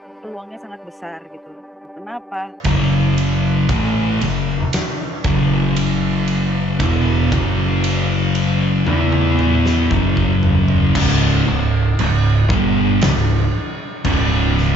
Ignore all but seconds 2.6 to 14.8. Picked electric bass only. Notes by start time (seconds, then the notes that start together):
2.65 F#1
3.69 A1
4.22 F#1
5.25 F#1
6.80 E1
7.33 F#1
8.88 E2
9.91 F#1
10.95 C#1
11.46 C#1
11.99 C#1
12.50 G1
13.02 C#1
14.05 C#1